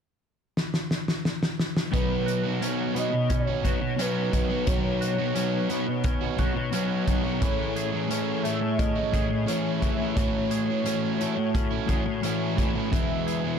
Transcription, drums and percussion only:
0.57 snare medium
0.74 snare medium
0.91 snare medium
1.08 snare medium
1.25 snare medium
1.43 snare medium
1.59 snare medium
1.77 snare medium
1.94 kick loud
1.94 closed hi-hat medium
2.28 closed hi-hat medium
2.62 closed hi-hat medium
2.96 closed hi-hat medium
3.30 kick medium
3.30 closed hi-hat medium
3.65 kick medium
3.65 closed hi-hat medium
3.99 closed hi-hat medium
4.33 kick medium
4.33 closed hi-hat medium
4.67 kick loud
4.67 closed hi-hat medium
5.02 closed hi-hat medium
5.36 closed hi-hat medium
5.70 closed hi-hat medium
6.04 kick loud
6.04 closed hi-hat medium
6.38 kick medium
6.38 closed hi-hat medium
6.73 closed hi-hat medium
7.08 kick medium
7.08 closed hi-hat medium
7.42 kick loud
7.42 closed hi-hat medium
7.76 closed hi-hat medium
8.11 closed hi-hat medium
8.45 closed hi-hat medium
8.79 kick loud
8.79 closed hi-hat medium
9.14 kick medium
9.14 closed hi-hat medium
9.48 closed hi-hat medium
9.82 kick medium
9.82 closed hi-hat medium
10.17 kick loud
10.17 closed hi-hat medium
10.51 closed hi-hat medium
10.86 closed hi-hat medium
11.21 closed hi-hat medium
11.55 kick loud
11.55 closed hi-hat medium
11.89 kick medium
11.89 closed hi-hat medium
12.23 closed hi-hat medium
12.58 kick medium
12.58 closed hi-hat medium
12.93 kick loud
12.93 closed hi-hat medium
13.28 closed hi-hat medium

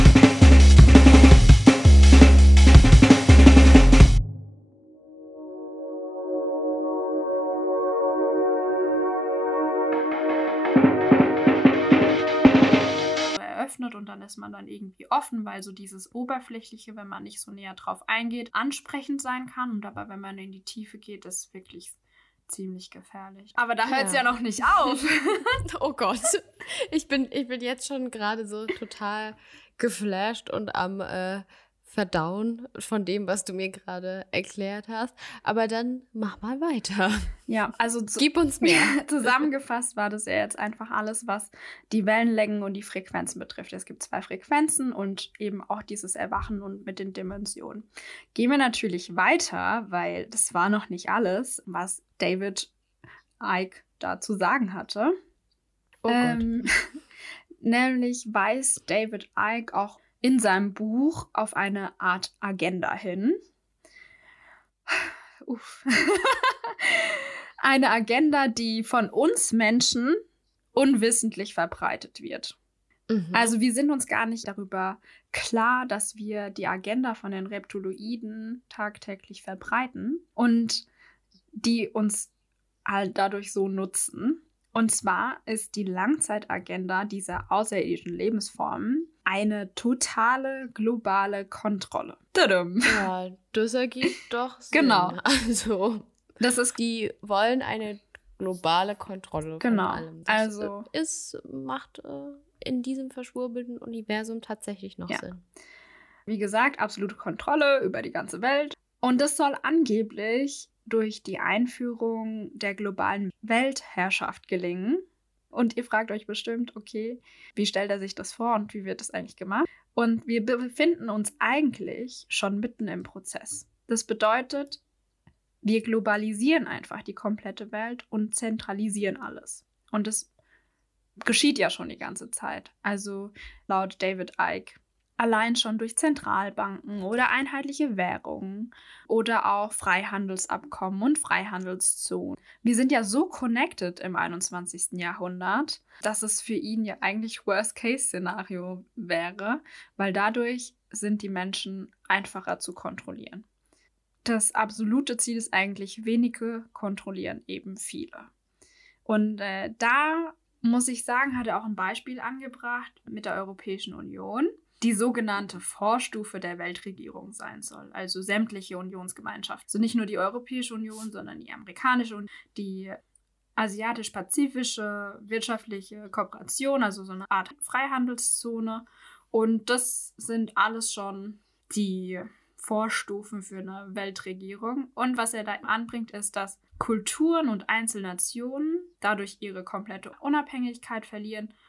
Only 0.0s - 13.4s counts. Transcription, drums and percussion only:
0.05 kick loud
0.05 open hi-hat medium
0.15 snare medium
0.23 snare loud
0.23 open hi-hat medium
0.41 snare medium
0.41 open hi-hat medium
0.51 snare soft
0.60 open hi-hat medium
0.70 closed hi-hat soft
0.77 kick loud
0.77 open hi-hat medium
0.88 snare soft
0.95 snare loud
0.95 open hi-hat medium
1.04 snare loud
1.04 open hi-hat medium
1.13 snare loud
1.13 open hi-hat medium
1.22 snare loud
1.22 open hi-hat medium
1.31 kick loud
1.31 open hi-hat medium
1.49 kick medium
1.49 open hi-hat medium
1.66 snare loud
1.66 open hi-hat medium
1.85 open hi-hat medium
2.03 open hi-hat loud
2.12 snare soft
2.21 snare loud
2.21 open hi-hat medium
2.38 open hi-hat medium
2.57 open hi-hat medium
2.66 snare soft
2.75 kick loud
2.75 open hi-hat medium
2.84 snare soft
2.92 kick medium
2.92 open hi-hat medium
3.02 snare medium
3.10 snare loud
3.10 open hi-hat loud
3.29 snare medium
3.29 open hi-hat medium
3.38 snare soft
3.46 snare loud
3.46 open hi-hat medium
3.56 snare loud
3.56 open hi-hat medium
3.65 snare medium
3.65 open hi-hat medium
3.74 snare loud
3.74 open hi-hat medium
3.92 snare medium
3.92 open hi-hat medium
4.00 kick medium
4.00 open hi-hat medium
9.92 open hi-hat medium
10.11 open hi-hat medium
10.29 open hi-hat medium
10.47 open hi-hat medium
10.65 open hi-hat loud
10.76 snare soft
10.83 snare medium
10.83 open hi-hat medium
11.01 open hi-hat medium
11.11 snare medium
11.18 snare medium
11.18 open hi-hat medium
11.37 open hi-hat medium
11.46 snare soft
11.55 open hi-hat medium
11.65 snare medium
11.73 open hi-hat medium
11.90 snare medium
11.90 open hi-hat medium
12.01 snare soft
12.09 open hi-hat medium
12.19 closed hi-hat soft
12.27 open hi-hat medium
12.45 snare loud
12.45 open hi-hat medium
12.54 snare loud
12.54 open hi-hat medium
12.62 snare loud
12.62 open hi-hat medium
12.72 snare medium
12.72 open hi-hat medium
12.81 open hi-hat medium
12.98 open hi-hat medium
13.17 open hi-hat medium

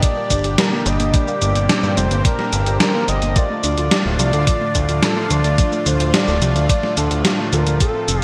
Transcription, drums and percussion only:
0.02 kick loud
0.02 closed hi-hat loud
0.02 shaker soft
0.30 kick medium
0.30 closed hi-hat medium
0.30 shaker medium
0.44 closed hi-hat medium
0.44 shaker soft
0.58 snare loud
0.58 closed hi-hat medium
0.58 shaker soft
0.86 closed hi-hat medium
0.86 shaker medium
1.00 closed hi-hat medium
1.00 shaker soft
1.14 kick loud
1.14 closed hi-hat medium
1.14 shaker soft
1.28 shaker soft
1.42 closed hi-hat medium
1.42 shaker medium
1.55 closed hi-hat medium
1.55 shaker soft
1.69 snare loud
1.69 closed hi-hat medium
1.69 shaker soft
1.83 shaker soft
1.97 closed hi-hat medium
1.97 shaker medium
2.11 closed hi-hat medium
2.11 shaker soft
2.25 kick loud
2.25 closed hi-hat medium
2.25 shaker soft
2.39 snare soft
2.53 closed hi-hat medium
2.53 shaker medium
2.66 closed hi-hat medium
2.66 shaker soft
2.80 snare loud
2.80 closed hi-hat medium
2.80 shaker soft
3.08 closed hi-hat medium
3.08 shaker medium
3.22 closed hi-hat medium
3.22 shaker soft
3.36 kick loud
3.36 closed hi-hat medium
3.36 shaker soft
3.64 closed hi-hat medium
3.64 shaker medium
3.78 closed hi-hat medium
3.78 shaker soft
3.91 snare loud
3.91 closed hi-hat medium
3.91 shaker soft
4.19 closed hi-hat medium
4.19 shaker medium
4.33 closed hi-hat medium
4.33 shaker soft
4.47 kick loud
4.47 closed hi-hat medium
4.47 shaker soft
4.75 kick medium
4.75 closed hi-hat medium
4.75 shaker medium
4.89 closed hi-hat medium
4.89 shaker soft
5.03 snare loud
5.03 closed hi-hat medium
5.03 shaker soft
5.30 closed hi-hat medium
5.30 shaker medium
5.44 closed hi-hat medium
5.44 shaker soft
5.58 kick loud
5.58 closed hi-hat medium
5.58 shaker soft
5.72 shaker soft
5.86 closed hi-hat medium
5.86 shaker medium
6.00 closed hi-hat medium
6.00 shaker soft
6.14 snare loud
6.14 closed hi-hat medium
6.14 shaker soft
6.28 shaker soft
6.42 closed hi-hat medium
6.42 shaker medium
6.56 closed hi-hat medium
6.56 shaker soft
6.69 kick loud
6.69 closed hi-hat loud
6.69 shaker soft
6.83 snare soft
6.97 closed hi-hat medium
6.97 shaker medium
7.11 closed hi-hat medium
7.11 shaker soft
7.25 snare loud
7.25 closed hi-hat medium
7.25 shaker soft
7.53 closed hi-hat medium
7.53 shaker medium
7.67 closed hi-hat medium
7.67 shaker soft
7.80 kick loud
7.80 closed hi-hat medium
7.80 shaker soft
8.08 closed hi-hat medium
8.08 shaker medium

